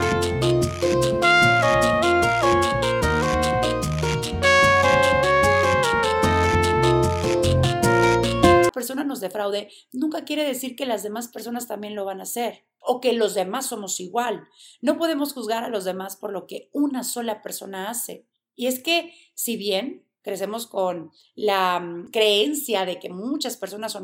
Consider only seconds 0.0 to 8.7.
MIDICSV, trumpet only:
0, 0, Header, 1, 2, 480
1, 0, Start_track
1, 0, Key_signature, -5, "minor"
1, 0, Tempo, 400534
1, 1707, Time_signature, 4, 2, 24, 8
1, 10416, End_track
2, 0, Start_track
2, 0, Title_t, "Trumpet"
2, 0, Program_c, 0, 56
2, 0, Note_on_c, 0, 65, 84
2, 268, Note_off_c, 0, 65, 0
2, 1475, Note_on_c, 0, 77, 112
2, 1949, Note_on_c, 0, 75, 95
2, 1967, Note_off_c, 0, 77, 0
2, 2429, Note_on_c, 0, 77, 100
2, 2447, Note_off_c, 0, 75, 0
2, 2905, Note_on_c, 0, 73, 86
2, 2923, Note_off_c, 0, 77, 0
2, 3386, Note_on_c, 0, 72, 80
2, 3404, Note_off_c, 0, 73, 0
2, 3614, Note_on_c, 0, 70, 84
2, 3632, Note_off_c, 0, 72, 0
2, 3857, Note_on_c, 0, 72, 75
2, 3875, Note_off_c, 0, 70, 0
2, 4583, Note_off_c, 0, 72, 0
2, 5307, Note_on_c, 0, 73, 112
2, 5754, Note_off_c, 0, 73, 0
2, 5796, Note_on_c, 0, 72, 99
2, 6273, Note_on_c, 0, 73, 97
2, 6291, Note_off_c, 0, 72, 0
2, 6761, Note_on_c, 0, 72, 86
2, 6779, Note_off_c, 0, 73, 0
2, 6999, Note_on_c, 0, 70, 90
2, 7017, Note_off_c, 0, 72, 0
2, 7237, Note_on_c, 0, 69, 93
2, 7255, Note_off_c, 0, 70, 0
2, 8911, Note_off_c, 0, 69, 0
2, 9384, Note_on_c, 0, 70, 90
2, 9831, Note_off_c, 0, 70, 0
2, 10103, Note_on_c, 0, 72, 87
2, 10416, Note_off_c, 0, 72, 0
2, 10416, End_track
0, 0, End_of_file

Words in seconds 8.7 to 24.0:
persona nos defraude nunca quiere decir que las demás personas también lo van a hacer o que los demás somos igual. No podemos juzgar a los demás por lo que una sola persona hace. Y es que, si bien crecemos con la mm, creencia de que muchas personas son